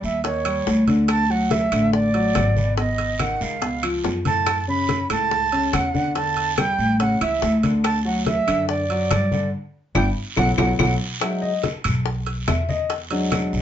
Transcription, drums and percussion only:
0.04 short guiro medium
0.24 high bongo medium
0.24 high conga soft
0.24 high timbale medium
0.24 long guiro medium
0.45 high bongo soft
0.45 high conga soft
0.45 high timbale loud
0.45 claves medium
0.66 high bongo medium
0.66 low bongo medium
0.66 high conga soft
0.66 short guiro medium
0.87 high bongo soft
0.87 high conga medium
0.87 high timbale medium
0.87 short guiro medium
1.08 high bongo medium
1.08 high timbale loud
1.08 long guiro medium
1.08 claves medium
1.29 high conga soft
1.51 high bongo medium
1.51 high conga loud
1.51 high timbale medium
1.51 short guiro medium
1.72 high bongo soft
1.72 high conga soft
1.72 high timbale loud
1.72 short guiro medium
1.72 claves medium
1.93 high bongo medium
1.93 high conga soft
1.93 long guiro medium
2.14 high bongo soft
2.14 high conga soft
2.14 high timbale medium
2.35 high bongo medium
2.35 low bongo medium
2.35 high conga medium
2.35 high timbale medium
2.35 low timbale medium
2.35 short guiro medium
2.35 claves medium
2.56 high bongo soft
2.56 high conga medium
2.56 short guiro medium
2.77 high bongo medium
2.77 high conga soft
2.77 high timbale medium
2.77 long guiro medium
2.98 high bongo soft
2.98 high conga soft
2.98 high timbale medium
3.19 high bongo medium
3.19 high conga loud
3.19 high timbale medium
3.19 short guiro medium
3.19 claves medium
3.41 short guiro medium
3.62 high bongo medium
3.62 high conga soft
3.62 high timbale medium
3.62 long guiro medium
3.83 high bongo soft
3.83 high conga soft
3.83 high timbale medium
3.83 claves medium
4.04 high bongo medium
4.04 low bongo medium
4.04 high conga soft
4.04 low timbale medium
4.04 short guiro medium
4.25 high bongo soft
4.25 high conga medium
4.25 high timbale medium
4.25 short guiro medium
4.46 high bongo medium
4.46 high conga soft
4.46 high timbale loud
4.46 long guiro medium
4.46 claves medium
4.68 high conga soft
4.89 high bongo medium
4.89 high conga medium
4.89 high timbale medium
4.89 short guiro medium
5.10 high bongo soft
5.10 high conga soft
5.10 high timbale loud
5.10 short guiro medium
5.10 claves medium
5.31 high bongo medium
5.31 high conga soft
5.31 long guiro medium
5.52 high bongo soft
5.52 high conga soft
5.52 high timbale medium
5.73 high bongo medium
5.73 low bongo medium
5.73 high conga medium
5.73 high timbale medium
5.73 short guiro medium
5.73 claves medium
5.94 high bongo soft
5.94 high conga medium
5.94 short guiro medium
6.15 high bongo medium
6.15 high conga soft
6.15 high timbale medium
6.15 long guiro medium
6.37 high bongo soft
6.37 high conga soft
6.37 high timbale medium
6.58 high bongo medium
6.58 high conga loud
6.58 high timbale medium
6.58 short guiro medium
6.58 claves medium
6.79 short guiro medium
7.00 high bongo medium
7.00 high conga soft
7.00 high timbale medium
7.00 long guiro medium
7.21 high bongo soft
7.21 high conga soft
7.21 high timbale loud
7.21 claves medium
7.42 high bongo medium
7.42 low bongo medium
7.42 high conga soft
7.42 short guiro medium
7.63 high bongo soft
7.63 high conga medium
7.63 high timbale medium
7.63 short guiro medium
7.84 high bongo medium
7.84 high conga soft
7.84 high timbale medium
7.84 long guiro medium
7.84 claves medium
8.05 high conga soft
8.26 high bongo medium
8.26 high conga loud
8.26 high timbale medium
8.26 short guiro medium
8.47 high bongo soft
8.47 high conga soft
8.47 high timbale loud
8.47 short guiro medium
8.47 claves medium
8.69 high bongo medium
8.69 high conga soft
8.69 long guiro medium
8.90 high bongo soft
8.90 high conga soft
8.90 high timbale medium
9.10 high bongo medium
9.10 low bongo medium
9.10 high conga medium
9.10 high timbale medium
9.10 short guiro medium
9.10 claves medium
9.32 high bongo soft
9.32 high conga medium
9.32 short guiro medium
9.95 high bongo medium
9.95 high conga loud
9.95 high timbale loud
9.95 long guiro loud
9.95 claves loud
10.37 high bongo medium
10.37 high conga medium
10.37 high timbale loud
10.37 long guiro medium
10.37 claves medium
10.58 high bongo medium
10.58 high conga medium
10.58 high timbale loud
10.58 long guiro loud
10.58 claves medium
10.79 high bongo medium
10.79 high conga loud
10.79 high timbale medium
10.79 long guiro medium
10.79 claves loud
11.21 high bongo medium
11.21 high conga soft
11.21 high timbale medium
11.21 long guiro medium
11.21 claves medium
11.43 high conga soft
11.63 high bongo medium
11.63 high conga loud
11.63 high timbale medium
11.63 short guiro medium
11.84 high bongo soft
11.84 high conga soft
11.84 low conga medium
11.84 high timbale loud
11.84 short guiro medium
11.84 claves medium
12.06 high bongo medium
12.06 long guiro medium
12.27 high bongo soft
12.27 high conga soft
12.27 high timbale medium
12.48 high bongo medium
12.48 low bongo medium
12.48 high conga medium
12.48 high timbale medium
12.48 low timbale medium
12.48 short guiro medium
12.48 claves medium
12.69 high bongo soft
12.69 high conga medium
12.69 short guiro medium
12.90 high bongo medium
12.90 high conga soft
12.90 high timbale medium
12.90 long guiro medium
13.11 high bongo soft
13.11 high conga soft
13.11 high timbale medium
13.32 high bongo medium
13.32 high conga medium
13.32 high timbale loud
13.32 short guiro medium
13.32 claves medium
13.53 short guiro medium

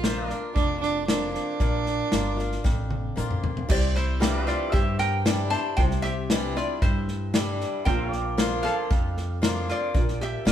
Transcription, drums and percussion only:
0.04 snare medium
0.04 hi-hat pedal medium
0.30 snare soft
0.56 kick loud
0.56 snare soft
0.83 snare soft
1.08 snare loud
1.08 hi-hat pedal medium
1.35 snare soft
1.60 kick loud
1.60 snare soft
1.86 snare soft
2.12 snare loud
2.12 hi-hat pedal medium
2.39 snare soft
2.52 snare soft
2.64 kick loud
2.64 snare medium
2.91 high tom medium
3.17 hi-hat pedal medium
3.17 mid tom medium
3.31 mid tom medium
3.44 floor tom medium
3.57 floor tom medium
3.70 kick loud
3.70 snare soft
3.70 crash loud
3.96 snare soft
4.22 snare loud
4.22 hi-hat pedal medium
4.48 snare soft
4.74 kick loud
4.74 snare soft
5.00 snare soft
5.26 snare loud
5.26 hi-hat pedal medium
5.52 snare soft
5.78 kick loud
5.78 snare soft
5.91 snare soft
6.04 snare soft
6.30 snare loud
6.30 hi-hat pedal medium
6.57 snare soft
6.82 kick loud
6.82 snare soft
7.08 snare soft
7.34 snare loud
7.34 hi-hat pedal loud
7.61 snare soft
7.86 kick loud
7.86 snare soft
8.13 snare soft
8.38 snare loud
8.38 hi-hat pedal medium
8.65 snare soft
8.91 kick loud
8.91 snare soft
9.17 snare soft
9.43 snare loud
9.43 hi-hat pedal medium
9.69 snare soft
9.94 kick loud
9.94 snare soft
10.08 snare soft
10.21 snare soft
10.47 snare loud
10.47 hi-hat pedal medium

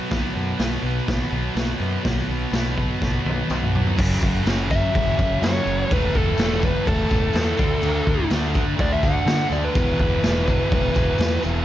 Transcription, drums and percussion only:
0.11 kick loud
0.11 snare loud
0.11 open hi-hat medium
0.59 snare loud
0.59 open hi-hat medium
0.59 tambourine loud
1.08 kick loud
1.08 snare loud
1.08 open hi-hat medium
1.57 snare loud
1.57 open hi-hat medium
1.57 tambourine loud
2.05 kick loud
2.05 snare loud
2.05 open hi-hat medium
2.53 snare loud
2.53 open hi-hat medium
2.53 tambourine medium
2.78 kick medium
3.02 kick loud
3.02 snare medium
3.26 high tom medium
3.50 mid tom medium
3.50 tambourine loud
3.63 mid tom medium
3.75 floor tom loud
3.87 floor tom medium
3.98 kick loud
3.98 crash loud
3.98 tambourine medium
3.98 crash medium
4.23 kick medium
4.23 tambourine soft
4.46 snare loud
4.46 tambourine medium
4.46 crash medium
4.71 kick medium
4.71 tambourine medium
4.95 kick loud
4.95 crash medium
5.19 kick medium
5.19 tambourine medium
5.43 snare loud
5.43 tambourine medium
5.43 crash medium
5.67 tambourine medium
5.91 kick loud
5.91 tambourine medium
5.91 crash medium
6.15 kick medium
6.15 tambourine soft
6.38 snare loud
6.38 tambourine medium
6.38 crash medium
6.62 kick medium
6.62 tambourine medium
6.87 kick loud
6.87 crash medium
7.10 kick medium
7.10 tambourine medium
7.33 snare loud
7.33 tambourine medium
7.33 crash medium
7.57 kick loud
7.57 tambourine medium
7.82 tambourine medium
7.82 crash medium
8.07 kick medium
8.07 tambourine soft
8.30 snare loud
8.30 tambourine medium
8.30 crash medium
8.54 kick medium
8.54 tambourine medium
8.79 kick loud
8.79 crash medium
9.03 kick medium
9.03 tambourine medium
9.27 snare loud
9.27 tambourine loud
9.27 crash medium
9.52 tambourine medium
9.75 kick loud
9.75 tambourine medium
9.75 crash medium
9.99 kick medium
9.99 tambourine soft
10.24 snare loud
10.24 tambourine loud
10.24 crash medium
10.48 kick medium
10.48 tambourine medium
10.72 kick loud
10.72 crash medium
10.95 kick medium
10.95 tambourine medium
11.18 snare loud
11.18 tambourine loud
11.18 crash medium
11.43 tambourine medium

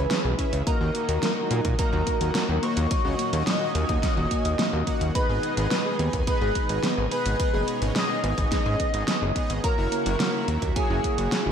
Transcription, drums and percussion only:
0.11 snare loud
0.11 closed hi-hat loud
0.39 kick medium
0.39 closed hi-hat medium
0.53 closed hi-hat medium
0.67 kick loud
0.67 closed hi-hat medium
0.95 closed hi-hat medium
1.09 closed hi-hat medium
1.23 snare loud
1.23 closed hi-hat loud
1.51 closed hi-hat medium
1.65 kick loud
1.65 closed hi-hat medium
1.79 kick loud
1.79 closed hi-hat loud
2.07 kick medium
2.07 closed hi-hat medium
2.21 closed hi-hat medium
2.35 snare loud
2.35 closed hi-hat loud
2.63 closed hi-hat medium
2.77 closed hi-hat medium
2.91 kick loud
2.91 closed hi-hat medium
3.19 closed hi-hat medium
3.33 closed hi-hat medium
3.47 snare loud
3.47 closed hi-hat medium
3.75 closed hi-hat medium
3.89 kick loud
3.89 closed hi-hat medium
4.03 kick loud
4.03 snare medium
4.03 closed hi-hat medium
4.31 kick medium
4.31 closed hi-hat medium
4.45 closed hi-hat medium
4.59 snare loud
4.59 closed hi-hat medium
4.87 kick medium
4.87 closed hi-hat medium
5.01 closed hi-hat medium
5.15 kick loud
5.15 closed hi-hat medium
5.43 closed hi-hat medium
5.57 closed hi-hat medium
5.71 snare loud
5.71 closed hi-hat medium
5.99 closed hi-hat medium
6.13 kick loud
6.13 closed hi-hat medium
6.27 kick loud
6.27 closed hi-hat medium
6.55 kick medium
6.55 closed hi-hat medium
6.69 closed hi-hat medium
6.83 snare loud
6.83 closed hi-hat medium
7.11 closed hi-hat medium
7.26 closed hi-hat medium
7.40 kick loud
7.40 closed hi-hat medium
7.68 closed hi-hat medium
7.82 closed hi-hat medium
7.96 snare loud
7.96 closed hi-hat medium
8.24 closed hi-hat medium
8.38 kick loud
8.38 closed hi-hat medium
8.52 kick loud
8.52 snare medium
8.52 closed hi-hat medium
8.80 kick medium
8.80 closed hi-hat medium
8.94 closed hi-hat medium
9.08 snare loud
9.08 closed hi-hat medium
9.36 kick medium
9.36 closed hi-hat medium
9.50 closed hi-hat medium
9.64 kick loud
9.64 closed hi-hat medium
9.92 closed hi-hat medium
10.06 closed hi-hat medium
10.20 snare loud
10.20 closed hi-hat medium
10.48 closed hi-hat medium
10.62 kick loud
10.62 closed hi-hat medium
10.76 kick loud
10.76 closed hi-hat medium
11.04 kick medium
11.04 closed hi-hat medium
11.18 closed hi-hat medium
11.32 snare loud
11.32 closed hi-hat medium

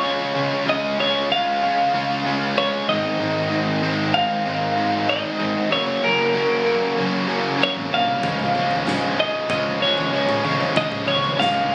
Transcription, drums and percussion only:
8.23 kick medium
8.23 floor tom medium
8.39 mid tom medium
8.55 floor tom medium
8.71 floor tom medium
8.87 snare medium
8.87 mid tom medium
9.50 kick loud
9.50 floor tom medium
9.98 floor tom medium
10.29 mid tom medium
10.45 floor tom medium
10.61 floor tom medium
10.76 kick medium
10.76 floor tom medium
10.92 mid tom medium
11.08 floor tom medium
11.24 floor tom medium
11.40 snare medium
11.40 mid tom medium

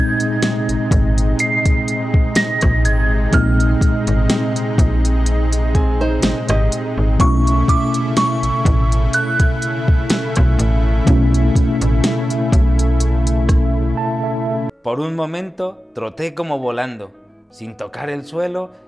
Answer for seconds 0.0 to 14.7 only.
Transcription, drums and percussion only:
0.20 closed hi-hat soft
0.42 snare loud
0.42 closed hi-hat medium
0.69 closed hi-hat soft
0.91 kick loud
0.91 closed hi-hat medium
1.18 closed hi-hat medium
1.39 closed hi-hat medium
1.66 kick medium
1.66 closed hi-hat medium
1.88 closed hi-hat medium
2.14 kick loud
2.35 snare loud
2.35 closed hi-hat medium
2.61 kick loud
2.61 cross-stick medium
2.61 closed hi-hat soft
2.85 closed hi-hat medium
3.33 kick loud
3.33 closed hi-hat medium
3.60 closed hi-hat soft
3.81 kick loud
3.81 closed hi-hat medium
4.07 closed hi-hat soft
4.30 snare loud
4.30 closed hi-hat medium
4.56 closed hi-hat soft
4.78 kick loud
4.78 closed hi-hat medium
5.05 closed hi-hat medium
5.26 closed hi-hat medium
5.53 closed hi-hat medium
5.75 kick medium
5.75 closed hi-hat soft
6.22 snare loud
6.22 closed hi-hat medium
6.49 cross-stick medium
6.49 closed hi-hat medium
6.72 closed hi-hat medium
7.20 kick loud
7.20 closed hi-hat medium
7.47 closed hi-hat soft
7.68 kick medium
7.68 closed hi-hat medium
7.94 closed hi-hat soft
8.17 snare loud
8.17 closed hi-hat medium
8.43 closed hi-hat soft
8.65 kick loud
8.65 closed hi-hat medium
8.92 closed hi-hat medium
9.13 closed hi-hat medium
9.40 kick medium
9.40 closed hi-hat medium
9.62 closed hi-hat soft
9.88 kick loud
10.10 snare loud
10.10 closed hi-hat medium
10.36 kick medium
10.36 cross-stick medium
10.36 closed hi-hat medium
10.59 closed hi-hat medium
11.07 kick loud
11.07 closed hi-hat medium
11.34 closed hi-hat soft
11.55 kick medium
11.55 closed hi-hat medium
11.81 closed hi-hat medium
12.04 snare loud
12.04 closed hi-hat medium
12.30 closed hi-hat soft
12.52 kick loud
12.52 closed hi-hat medium
12.79 closed hi-hat medium
13.00 closed hi-hat medium
13.27 closed hi-hat medium
13.49 kick medium
13.49 cross-stick medium
13.49 closed hi-hat soft

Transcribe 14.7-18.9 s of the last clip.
Por un momento troté como volando, sin tocar el suelo,